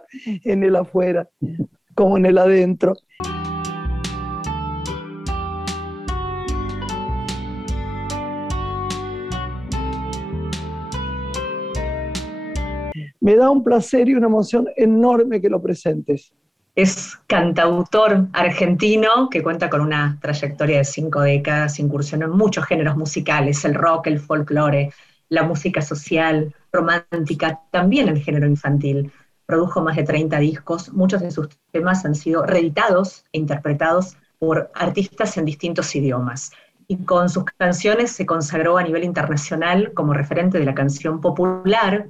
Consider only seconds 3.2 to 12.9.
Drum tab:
HH |x-x-x-x-x-x-x-x-|x-x-x-x-x-x-x-x-|x-x-x-x-x-x-x-x-|
SD |-o--o-------o---|-o--o-------o---|-o--o-------o---|
BD |---o------o---o-|o--o--o---o-----|o---------o---o-|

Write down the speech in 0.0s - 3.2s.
en el afuera, como en el adentro.